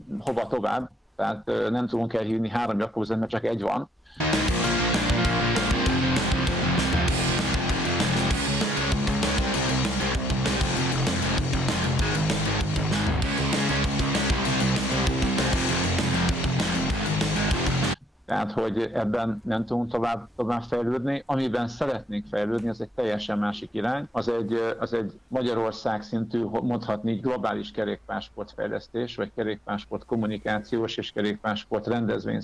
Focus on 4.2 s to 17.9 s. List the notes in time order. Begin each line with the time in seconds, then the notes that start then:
Already playing: D#3 D#4 D#5
4.20 A#3 D#4
4.33 C2 D#3 A#3 D#4, snare, crash
4.48 A#1 A#2 F3 A#3, kick, crash
4.63 A#1 A#2 F3 A#3 F4, crash
4.79 A#1 A#2 F3 A#3
4.94 A#1 A#2 F3 A#3 D4 D5, snare, crash
5.09 A#2 F3 A#3, kick
5.18 F3 F4
5.24 A#1 A#2 F3 A#3, kick, crash
5.41 A#1 A#2 F3 A#3
5.55 A#1 A#2 F3 A#3 F4, snare, crash
5.71 A#2 F3 A#3 C4 C5, kick
5.86 F1 F2 C3 F3, kick, crash
6.02 F1 F2 C3 F3
6.16 F1 F2 C3 F3, snare, crash
6.32 C2 F2 C3 F3, kick
6.47 F1 F2 C3 F3, kick, crash
6.62 F1 F2 C3 F3
6.77 C2 F2 C3 F3, snare
6.93 F2 C3 F3, floor tom
7.08 F1 F2 C3 F3, kick, crash
7.23 crash
7.39 C2 F2 C3 F3, snare, crash
7.54 F1 F2 C3 F3, kick, crash
7.69 F1 F2 C3 F3, kick, crash
7.85 F2 C3 F3, crash
8.00 F1 F2 C3 F3, snare, crash
8.15 F2 C3 F3, snare
8.31 C#2 C#3 G#3 C#4, kick, crash
8.46 C#2 C#3 G#3, crash
8.61 C#3 G#3, snare, crash
8.76 C#2 C#3 G#3 C#4, crash
8.92 C#2 C#3 G#3, kick, crash
9.07 C#2 C#3 G#3, kick, crash
9.22 C#2 C#3 G#3 C#4, snare, crash
9.37 C2 C3 G3 C4, kick, crash
9.53 C2 C3 G3 C4, crash
9.69 C2 C3 G3, crash
9.84 C2 C3 G3, snare, crash
9.99 C2 C3 G3 C4, crash
10.15 C2 C3 G3, kick, crash
10.30 C2 C3 G3, kick, crash
10.45 C2 C3 G3 C4, snare, crash
10.61 F1 F2 C3 F3, kick, crash
10.76 F1 F2 C3 F3, crash
10.92 F1 F2 C3, crash
11.07 F2 C3, snare, crash
11.22 F1 F2 C3 F3, crash
11.38 F1 F2 C3, kick, crash
11.53 F1 F2 C3, kick, crash
11.68 F1 F2 C3 F3, snare, crash
11.84 F1 F2 C3, crash
11.99 G#1 G#2 D#3 G#3, kick, crash
12.15 G#1 G#2 D#3, crash
12.30 G#1 G#2 D#3, snare, crash
12.45 G#1 G#2 D#3 G#3, crash
12.61 G#1 G#2 D#3, kick, crash
12.76 G#1 G#2 D#3, kick, crash
12.91 G#1 G#2 D#3 G#3, snare
13.07 G#1 G#2 D#3, floor tom
13.22 C#2 C#3 G#3 C#4, kick, crash
13.37 C#2 C#3 G#3, crash
13.53 C#3 G#3, snare, crash
13.69 C#2 C#3 G#3 C#4, crash
13.84 C#2 C#3 G#3, kick, crash
13.99 C#2 C#3 G#3, kick, crash
14.14 C#2 C#3 G#3 C#4, snare, crash
14.29 C2 C3 G3 C4, kick, crash
14.44 C2 C3 G3 C4, crash
14.60 C2 C3 G3, crash
14.76 C2 C3 G3 C4, snare, crash
14.91 C2 C3 G3 C4, crash
15.07 C2 C3 G3, kick, crash
15.22 C2 C3 G3, kick, crash
15.37 C2 C3 G3 C4, snare, crash
15.53 F1 F2 C3 F3, kick, crash
15.69 F1 F2 C3 F3, crash
15.83 F1 F2 C3, crash
15.98 F2 C3 F3, snare, crash
16.14 F1 F2 C3 F3, crash
16.29 F1 F2 C3, kick, crash
16.44 F1 F2 C3, kick, crash
16.59 F1 F2 C3 F3, snare, crash
16.75 F1 F2 C3, crash
16.90 G#1 G#2 D#3 G#3, kick, crash
17.06 G#1 G#2 D#3, crash
17.21 G#1 G#2 D#3, snare, crash
17.35 G#1 G#2 D#3 G#3, crash
17.51 F1 F2 C3 F3, kick, crash
17.67 F1 F2 C3, kick, crash
17.81 F1 F2 C3 F3, snare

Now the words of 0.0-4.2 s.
hova tovább, tehát nem tudunk elhívni három Jakobsen, mert csak egy van,